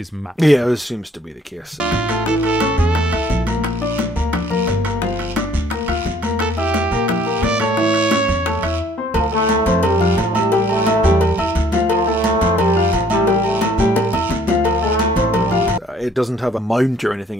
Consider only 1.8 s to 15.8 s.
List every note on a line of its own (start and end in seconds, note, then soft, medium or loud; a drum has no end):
1.80 2.03 D4 medium
1.80 2.23 F4 loud
1.80 2.03 D5 medium
1.80 2.03 D6 medium
1.91 2.72 A1 loud
1.91 high bongo soft
1.91 low bongo medium
1.91 high conga soft
1.91 high timbale medium
1.91 short guiro medium
2.09 2.23 A3 medium
2.09 2.24 A4 medium
2.09 2.24 A5 medium
2.09 high bongo soft
2.09 high timbale medium
2.09 short guiro medium
2.26 2.55 E3 medium
2.26 2.55 E4 medium
2.26 2.35 A4 medium
2.26 2.55 E5 medium
2.26 high bongo medium
2.26 high conga soft
2.26 long guiro medium
2.43 2.76 A4 loud
2.43 high bongo soft
2.43 high conga soft
2.43 high timbale medium
2.60 2.89 C#4 medium
2.60 2.89 C#5 medium
2.60 2.89 C#6 medium
2.60 high bongo medium
2.60 high conga loud
2.60 high timbale loud
2.60 short guiro medium
2.78 3.10 E2 loud
2.78 3.43 A4 medium
2.78 high conga soft
2.78 short guiro medium
2.95 3.09 A3 medium
2.95 3.09 A4 medium
2.95 3.10 A5 medium
2.95 high bongo medium
2.95 high conga soft
2.95 high timbale medium
2.95 long guiro medium
3.12 3.29 C#2 medium
3.12 3.41 E4 medium
3.12 3.41 E5 medium
3.12 3.41 E6 medium
3.12 high bongo soft
3.12 high conga soft
3.12 high timbale medium
3.30 4.10 A#1 medium
3.30 high bongo soft
3.30 low bongo medium
3.30 high conga soft
3.30 short guiro medium
3.47 3.75 A#3 medium
3.47 3.75 A#4 medium
3.47 3.76 A#5 medium
3.47 high bongo soft
3.47 high conga medium
3.47 high timbale medium
3.47 short guiro medium
3.64 high bongo medium
3.64 high timbale medium
3.64 long guiro medium
3.81 4.10 D4 medium
3.81 4.10 D5 medium
3.81 4.10 D6 medium
3.81 high bongo soft
3.81 high conga soft
3.98 high bongo medium
3.98 high conga loud
3.98 high timbale medium
3.98 short guiro medium
4.16 4.64 D2 medium
4.16 4.30 A#3 medium
4.16 4.30 A#4 medium
4.16 4.30 A#5 medium
4.16 short guiro medium
4.33 4.47 D4 medium
4.33 4.47 D5 medium
4.33 4.48 D6 medium
4.33 high bongo medium
4.33 high conga soft
4.33 low conga medium
4.33 high timbale loud
4.33 long guiro medium
4.50 4.78 A#3 medium
4.50 4.78 A#4 medium
4.50 4.79 A#5 medium
4.50 high bongo soft
4.50 high conga soft
4.50 low conga medium
4.67 5.48 G1 medium
4.67 high bongo soft
4.67 low bongo medium
4.67 high timbale medium
4.67 low timbale medium
4.67 short guiro medium
4.84 4.99 A#3 medium
4.84 4.99 A#4 medium
4.84 4.99 A#5 medium
4.84 high bongo soft
4.84 high timbale medium
4.84 short guiro medium
5.02 5.30 F3 medium
5.02 5.30 F4 medium
5.02 5.30 F5 medium
5.02 high bongo medium
5.02 high conga soft
5.02 long guiro medium
5.19 high bongo soft
5.19 high conga soft
5.19 high timbale medium
5.36 5.65 D4 medium
5.36 5.65 D5 medium
5.36 5.65 D6 medium
5.36 high bongo medium
5.36 high conga loud
5.36 high timbale medium
5.36 short guiro medium
5.53 5.85 D2 loud
5.53 high conga soft
5.53 short guiro medium
5.70 5.85 A#3 medium
5.70 5.85 A#4 medium
5.70 5.85 A#5 medium
5.70 high bongo medium
5.70 high conga soft
5.70 high timbale medium
5.70 long guiro medium
5.88 6.04 D2 medium
5.88 6.16 F4 medium
5.88 6.16 F5 medium
5.88 6.17 F6 medium
5.88 high bongo soft
5.88 high conga soft
5.88 high timbale loud
6.05 6.85 E2 loud
6.05 high bongo soft
6.05 low bongo medium
6.05 high conga soft
6.05 short guiro medium
6.22 6.51 A#3 medium
6.22 6.51 A#4 medium
6.22 6.51 A#5 medium
6.22 high bongo soft
6.22 high conga medium
6.22 high timbale medium
6.22 short guiro medium
6.39 6.48 A4 medium
6.39 high bongo medium
6.39 high conga soft
6.39 high timbale loud
6.39 long guiro medium
6.57 6.85 E4 medium
6.57 7.05 G4 loud
6.57 6.85 E5 medium
6.57 6.86 E6 medium
6.57 high bongo soft
6.57 high conga soft
6.74 high bongo medium
6.74 high conga loud
6.74 high timbale medium
6.74 short guiro medium
6.91 7.39 A#2 loud
6.91 7.06 A#3 medium
6.91 7.06 A#4 medium
6.91 7.06 A#5 medium
6.91 short guiro medium
7.08 7.23 E4 medium
7.08 7.45 G4 medium
7.08 7.23 E5 medium
7.08 7.23 E6 medium
7.08 high bongo medium
7.08 high conga soft
7.08 low conga medium
7.08 high timbale loud
7.08 long guiro medium
7.26 7.54 A#3 medium
7.26 7.54 A#4 medium
7.26 7.54 A#5 medium
7.26 high bongo soft
7.26 high conga soft
7.42 8.23 A2 medium
7.42 7.60 D5 loud
7.42 high bongo soft
7.42 low bongo medium
7.42 high conga soft
7.42 high timbale medium
7.42 low timbale medium
7.42 short guiro medium
7.60 7.74 A3 medium
7.60 7.74 A4 medium
7.60 8.77 C#5 loud
7.60 7.75 A5 medium
7.60 high bongo soft
7.60 high conga medium
7.60 high timbale medium
7.60 short guiro medium
7.77 8.06 E3 medium
7.77 8.06 E4 medium
7.77 8.06 E5 medium
7.77 high bongo medium
7.77 high conga soft
7.77 long guiro medium
7.94 high bongo soft
7.94 high conga soft
7.94 high timbale medium
8.11 8.40 C#4 medium
8.11 8.40 C#5 medium
8.11 8.40 C#6 medium
8.11 high bongo medium
8.11 high conga loud
8.11 high timbale loud
8.11 short guiro medium
8.28 8.60 E2 loud
8.28 high conga soft
8.28 short guiro medium
8.46 8.60 A3 medium
8.46 8.60 A4 medium
8.46 8.61 A5 medium
8.46 high bongo medium
8.46 high conga soft
8.46 high timbale medium
8.46 long guiro medium
8.63 8.79 E2 medium
8.63 8.91 E4 medium
8.63 8.91 E5 medium
8.63 8.92 E6 medium
8.63 high bongo soft
8.63 high conga soft
8.63 high timbale loud
8.97 9.12 C4 medium
8.97 9.12 C5 medium
8.97 9.12 C6 medium
9.14 9.62 D2 loud
9.14 9.23 F3 loud
9.14 9.23 F4 medium
9.14 cowbell loud
9.14 high conga soft
9.14 low agogo loud
9.14 long guiro medium
9.31 9.81 A2 medium
9.31 9.60 A3 medium
9.31 9.81 A3 loud
9.31 9.60 A4 medium
9.31 9.60 A5 medium
9.31 high conga soft
9.49 cowbell medium
9.49 high conga loud
9.49 low agogo medium
9.49 short guiro medium
9.66 10.14 F2 loud
9.66 9.94 C4 medium
9.66 9.95 C5 medium
9.66 9.95 C6 medium
9.66 cowbell medium
9.66 short guiro medium
9.83 10.18 G2 medium
9.83 10.18 G3 loud
9.83 cowbell loud
9.83 high conga soft
9.83 low conga medium
9.83 low agogo loud
9.83 long guiro medium
10.00 10.29 F4 medium
10.00 10.29 F5 medium
10.00 10.29 F6 medium
10.00 high conga soft
10.00 low conga medium
10.17 10.97 A1 loud
10.17 10.35 F3 medium
10.17 10.36 F4 medium
10.17 cowbell medium
10.17 low timbale medium
10.17 low agogo medium
10.17 short guiro medium
10.35 10.70 G2 medium
10.35 10.70 G3 loud
10.35 10.49 E4 medium
10.35 10.49 E5 medium
10.35 10.49 E6 medium
10.35 high conga medium
10.35 low agogo loud
10.35 short guiro medium
10.52 10.80 G3 medium
10.52 10.81 G4 medium
10.52 10.81 G5 medium
10.52 cowbell loud
10.52 long guiro medium
10.69 11.21 A2 medium
10.69 11.21 A3 loud
10.69 high conga soft
10.69 low agogo medium
10.86 11.01 E4 medium
10.86 11.01 E5 medium
10.86 11.01 E6 medium
10.86 cowbell medium
10.86 high conga loud
10.86 low agogo loud
10.86 short guiro medium
11.03 11.35 E2 loud
11.03 11.32 G3 medium
11.03 11.32 G4 medium
11.03 11.32 G5 loud
11.03 high conga soft
11.03 short guiro medium
11.21 cowbell loud
11.21 high conga soft
11.21 low agogo medium
11.21 long guiro medium
11.38 11.54 E2 medium
11.38 11.67 E4 medium
11.38 11.67 E5 medium
11.38 11.67 E6 medium
11.38 high conga soft
11.38 low agogo loud
11.55 12.35 D2 loud
11.55 cowbell medium
11.55 high conga soft
11.55 short guiro medium
11.72 12.01 F3 medium
11.72 12.01 F4 medium
11.72 12.01 F5 loud
11.72 cowbell medium
11.72 high conga medium
11.72 short guiro medium
11.89 12.06 F3 loud
11.89 12.06 F4 medium
11.89 cowbell loud
11.89 low agogo loud
11.89 long guiro medium
12.07 12.59 A2 loud
12.07 12.35 A3 medium
12.07 12.59 A3 loud
12.07 12.35 A4 medium
12.07 12.35 A5 medium
12.07 high conga soft
12.24 cowbell medium
12.24 high conga loud
12.24 low agogo medium
12.24 short guiro medium
12.41 12.89 F2 loud
12.41 12.69 C4 medium
12.41 12.70 C5 medium
12.41 12.70 C6 medium
12.41 cowbell medium
12.41 short guiro medium
12.58 12.93 G2 medium
12.58 12.93 G3 loud
12.58 cowbell loud
12.58 high conga soft
12.58 low conga medium
12.58 low agogo loud
12.58 long guiro medium
12.75 13.04 F4 medium
12.75 13.04 F5 medium
12.75 13.04 F6 medium
12.75 high conga soft
12.92 13.73 A1 loud
12.92 13.01 F3 medium
12.92 13.02 F4 medium
12.92 cowbell medium
12.92 high conga soft
12.92 low agogo medium
12.92 short guiro medium
13.10 13.43 G2 medium
13.10 13.42 G3 loud
13.10 13.24 E4 medium
13.10 13.24 E5 medium
13.10 13.25 E6 medium
13.10 high conga medium
13.10 low agogo loud
13.10 short guiro medium
13.27 13.55 G3 medium
13.27 13.56 G4 medium
13.27 13.56 G5 medium
13.27 cowbell loud
13.27 high conga soft
13.27 long guiro medium
13.44 13.93 A2 medium
13.44 13.93 A3 loud
13.44 high conga soft
13.44 low agogo medium
13.61 13.76 E4 medium
13.61 13.76 E5 medium
13.61 13.76 E6 medium
13.61 cowbell medium
13.61 high bongo medium
13.61 high conga loud
13.61 low agogo loud
13.61 short guiro medium
13.78 14.10 A2 loud
13.78 14.07 G3 medium
13.78 14.07 G4 medium
13.78 14.07 G5 loud
13.78 high conga soft
13.78 short guiro medium
13.96 cowbell loud
13.96 low bongo loud
13.96 high conga soft
13.96 low agogo medium
13.96 long guiro medium
14.12 14.29 E2 medium
14.12 14.41 E4 medium
14.12 14.41 E5 medium
14.12 14.42 E6 medium
14.12 low bongo medium
14.12 high conga soft
14.12 low agogo loud
14.29 15.10 D2 medium
14.29 cowbell medium
14.29 low bongo medium
14.29 high conga soft
14.29 short guiro medium
14.47 14.76 F3 medium
14.47 14.76 F4 medium
14.47 14.76 F5 loud
14.47 cowbell medium
14.47 low bongo medium
14.47 high conga medium
14.47 short guiro medium
14.64 14.81 F3 loud
14.64 14.81 F4 medium
14.64 cowbell loud
14.64 high conga soft
14.64 low agogo loud
14.64 long guiro medium
14.82 15.31 A2 medium
14.82 15.10 A3 medium
14.82 15.30 A3 loud
14.82 15.10 A4 medium
14.82 15.11 A5 medium
14.82 high conga soft
14.99 cowbell medium
14.99 high conga loud
14.99 low agogo medium
14.99 short guiro medium
15.16 15.64 A1 loud
15.16 15.45 C4 medium
15.16 15.45 C5 medium
15.16 15.45 C6 medium
15.16 cowbell medium
15.16 short guiro medium
15.34 15.69 G2 medium
15.34 15.69 G3 loud
15.34 cowbell loud
15.34 high conga soft
15.34 low conga medium
15.34 low agogo loud
15.34 long guiro medium
15.51 15.78 F4 medium
15.51 15.78 F5 medium
15.51 15.78 F6 medium
15.51 high conga soft
15.51 low conga medium
15.67 15.78 A1 loud
15.67 15.78 F3 medium
15.67 15.78 F4 medium
15.67 cowbell medium
15.67 high conga soft
15.67 low agogo medium
15.67 short guiro medium